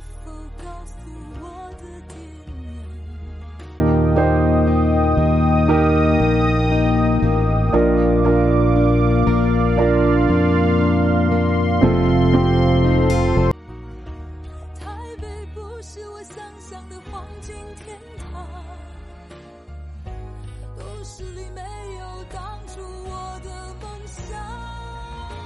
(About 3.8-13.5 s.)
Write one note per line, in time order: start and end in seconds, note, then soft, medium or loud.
3.80 5.13 D#2 medium
3.80 5.14 A#2 soft
3.80 7.74 D#3 medium
3.80 4.16 A#3 soft
3.80 11.79 A#3 medium
3.80 4.13 D#4 medium
3.80 4.13 G4 medium
3.80 4.14 A#4 medium
3.80 7.70 D#5 medium
3.80 7.70 G5 medium
3.80 7.70 D#6 medium
4.16 6.20 A#3 soft
4.16 5.61 D#4 medium
4.16 5.61 G4 medium
4.16 5.62 C5 medium
4.67 5.68 D#4 soft
5.17 6.16 D#2 medium
5.17 8.68 A#4 medium
5.68 7.63 D#4 medium
5.68 6.71 D#4 medium
5.68 7.64 G4 medium
5.68 7.64 A#4 medium
6.20 7.19 A#1 medium
6.20 7.23 A#3 soft
6.72 7.84 D#4 medium
7.22 7.70 A1 medium
7.22 8.24 A#3 soft
7.72 9.23 A#1 medium
7.72 11.83 A#2 medium
7.72 8.22 D4 medium
7.72 8.22 F4 medium
7.72 8.22 A#4 medium
7.72 11.79 D5 medium
7.72 13.51 F5 medium
7.72 9.77 D6 medium
8.24 10.29 A#3 soft
8.24 9.70 D4 medium
8.24 9.71 F4 medium
8.24 9.71 A#4 medium
8.76 9.77 D4 soft
9.27 10.25 A#1 medium
9.27 11.93 A#4 medium
9.77 11.72 D4 medium
9.77 10.80 D4 medium
9.77 11.72 F4 medium
9.77 11.73 A#4 medium
9.77 13.51 C6 medium
10.29 11.79 F2 medium
10.29 11.31 A#3 soft
10.81 11.93 D4 soft
11.32 11.93 A#3 soft
11.81 13.33 F1 medium
11.81 13.33 C3 medium
11.81 13.51 F3 medium
11.81 12.31 C4 medium
11.81 12.31 F4 medium
11.81 13.51 A4 medium
11.81 12.32 A4 medium
11.81 13.51 C5 medium
12.33 13.51 C4 medium
12.33 13.51 C4 soft
12.33 13.51 F4 medium
12.33 13.51 G4 medium
12.84 13.10 D#4 soft
13.10 13.51 F4 soft
13.36 13.51 F1 medium
13.36 13.51 A4 soft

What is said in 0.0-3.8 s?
否告诉我的爹娘